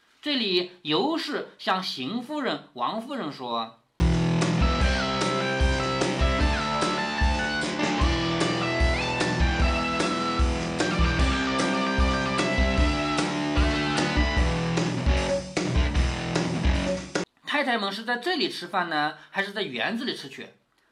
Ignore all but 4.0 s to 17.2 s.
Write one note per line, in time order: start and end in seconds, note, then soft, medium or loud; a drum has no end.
4.00 4.59 E2 loud
4.00 4.60 B2 loud
4.00 4.58 E3 loud
4.00 kick loud
4.00 open hi-hat medium
4.12 snare soft
4.41 snare loud
4.41 open hi-hat medium
4.41 tambourine medium
4.59 4.81 E2 medium
4.59 4.78 B2 medium
4.59 4.79 E3 medium
4.59 4.82 E5 loud
4.59 kick loud
4.79 6.19 C3 loud
4.79 6.20 G3 loud
4.79 5.02 G5 medium
4.79 kick loud
4.79 crash loud
4.84 6.18 C4 loud
5.02 5.40 E5 medium
5.20 snare loud
5.20 open hi-hat medium
5.20 tambourine medium
5.41 5.59 G5 medium
5.60 5.79 G5 medium
5.60 kick loud
5.60 open hi-hat medium
5.71 snare soft
5.80 6.00 E5 loud
5.80 snare soft
6.00 snare loud
6.00 open hi-hat medium
6.00 tambourine medium
6.19 6.40 G3 medium
6.19 6.39 C4 medium
6.19 6.41 E5 loud
6.19 kick loud
6.23 6.38 C3 medium
6.39 7.78 D3 loud
6.39 7.80 A3 loud
6.39 6.59 A5 loud
6.39 kick loud
6.39 open hi-hat medium
6.43 7.78 D4 loud
6.59 6.98 E5 loud
6.81 snare loud
6.81 open hi-hat medium
6.81 tambourine loud
6.99 7.17 A5 medium
7.18 7.39 A5 medium
7.18 kick loud
7.18 open hi-hat medium
7.33 snare soft
7.39 7.59 F#5 loud
7.39 snare soft
7.61 snare medium
7.61 tambourine medium
7.79 8.00 A3 medium
7.79 7.99 D4 medium
7.79 snare loud
7.83 8.01 D3 medium
7.99 9.38 E2 loud
7.99 9.39 B2 loud
7.99 8.38 D5 loud
7.99 kick loud
7.99 crash loud
8.03 9.38 E3 loud
8.40 8.61 D5 medium
8.40 snare loud
8.40 open hi-hat medium
8.40 tambourine loud
8.61 8.99 E5 medium
8.80 kick loud
8.80 open hi-hat medium
8.99 9.19 A5 medium
8.99 snare soft
9.20 9.40 A5 medium
9.20 snare loud
9.20 open hi-hat medium
9.20 tambourine loud
9.39 9.57 E2 medium
9.39 9.59 B2 medium
9.39 9.62 E3 medium
9.39 9.60 G5 loud
9.39 kick loud
9.58 10.97 E2 loud
9.58 10.98 B2 loud
9.58 10.38 E5 loud
9.58 kick loud
9.58 open hi-hat medium
9.63 10.97 E3 loud
9.99 snare loud
9.99 open hi-hat medium
9.99 tambourine loud
10.39 kick loud
10.39 open hi-hat medium
10.60 snare soft
10.79 10.93 G5 medium
10.79 snare loud
10.79 open hi-hat medium
10.79 tambourine loud
10.91 11.04 D5 medium
10.99 11.19 E2 medium
10.99 11.18 B2 medium
10.99 11.17 E3 loud
10.99 kick loud
11.04 11.18 G5 loud
11.18 12.57 C3 loud
11.18 12.58 G3 loud
11.18 11.32 D5 medium
11.18 kick loud
11.18 crash loud
11.22 12.56 C4 loud
11.31 11.45 G5 medium
11.47 11.59 D5 loud
11.59 11.73 G5 medium
11.59 snare loud
11.59 open hi-hat medium
11.59 tambourine loud
11.73 11.86 D5 loud
11.87 11.99 G5 medium
11.98 12.12 D5 loud
11.98 kick loud
11.98 open hi-hat medium
12.09 snare soft
12.13 12.25 G5 loud
12.20 snare soft
12.26 12.38 D5 loud
12.38 13.15 E5 loud
12.38 snare loud
12.38 open hi-hat medium
12.38 tambourine loud
12.57 12.77 G3 medium
12.57 12.76 C4 medium
12.57 kick medium
12.62 12.76 C3 medium
12.77 14.15 D3 loud
12.77 14.16 A3 loud
12.77 kick loud
12.77 open hi-hat medium
12.81 14.15 D4 loud
13.17 snare loud
13.17 open hi-hat medium
13.17 tambourine loud
13.56 13.73 E5 medium
13.56 13.74 A5 medium
13.56 kick loud
13.56 open hi-hat medium
13.68 snare soft
13.74 13.94 E5 medium
13.74 13.95 A5 medium
13.95 14.16 F#5 medium
13.95 14.15 B5 medium
13.95 snare loud
13.95 open hi-hat medium
13.95 tambourine loud
14.16 14.37 A3 medium
14.16 14.35 D4 medium
14.16 14.36 B5 loud
14.16 kick medium
14.21 14.37 D3 medium
14.37 14.85 E2 loud
14.37 14.86 B2 loud
14.37 14.87 E3 loud
14.37 kick loud
14.37 open hi-hat medium
14.76 snare loud
14.76 open hi-hat medium
14.86 14.96 E2 medium
14.86 14.97 B2 medium
14.97 15.06 E2 medium
14.97 15.07 B2 medium
15.06 15.26 F#2 medium
15.06 15.26 C#3 loud
15.06 15.26 F#3 loud
15.06 kick loud
15.17 open hi-hat medium
15.28 snare soft
15.56 snare loud
15.56 open hi-hat medium
15.65 15.76 E2 medium
15.65 15.74 B2 medium
15.75 15.85 D3 loud
15.75 15.85 A3 loud
15.75 kick loud
15.86 muted distorted electric guitar stroke medium
15.94 16.44 E2 loud
15.94 16.44 B2 loud
15.94 16.45 E3 loud
15.94 kick loud
15.94 open hi-hat medium
16.35 snare loud
16.35 open hi-hat medium
16.45 16.53 E2 medium
16.45 16.54 B2 medium
16.54 16.63 E2 medium
16.54 16.64 B2 medium
16.63 16.84 F#2 medium
16.63 16.84 C#3 medium
16.63 16.84 F#3 loud
16.63 kick loud
16.74 open hi-hat medium
16.86 snare soft
16.96 snare soft
17.14 snare loud
17.14 open hi-hat medium